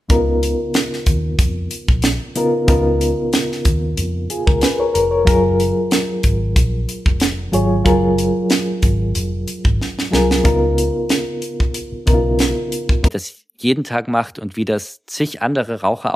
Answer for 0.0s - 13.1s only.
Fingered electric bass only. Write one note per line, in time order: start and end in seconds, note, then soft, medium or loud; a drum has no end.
0.10 0.54 C#2 medium
1.07 1.35 D#2 medium
1.39 1.67 F2 medium
1.89 2.17 A#1 medium
2.68 3.12 C#2 medium
3.66 3.94 D#2 medium
3.98 4.26 F2 medium
4.47 4.61 C#2 medium
4.95 5.23 F1 medium
5.28 5.71 F#1 medium
6.24 6.52 G#1 medium
6.56 6.85 A#1 medium
7.06 7.48 F1 medium
7.53 7.82 G#1 medium
7.86 8.29 F#1 medium
8.83 9.11 G#1 medium
9.16 9.44 F1 medium
9.65 9.78 G#1 medium
10.13 10.41 C2 medium
10.45 10.89 C#2 medium
11.92 muted fingered electric bass stroke soft
12.08 12.51 B1 medium
13.04 13.09 C#2 medium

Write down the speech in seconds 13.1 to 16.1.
das jeden Tag macht und wie das zig andere Raucher